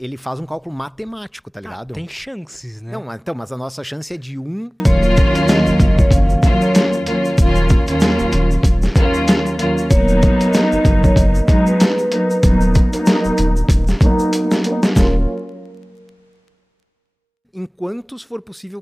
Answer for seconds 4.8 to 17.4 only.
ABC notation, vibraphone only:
X:1
M:4/4
L:1/16
Q:"Swing 16ths" 1/4=95
K:Ebm
V:1 name="Vibraphone"
d4 e3 d f3 d4- d | z16 | d4 z3 d e3 c4- c | z16 |
B2 z12 z2 |]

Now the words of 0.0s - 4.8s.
ele faz um cálculo matemático, tá ah, ligado? Ah, tem chances, né? Não, então, mas a nossa chance é de um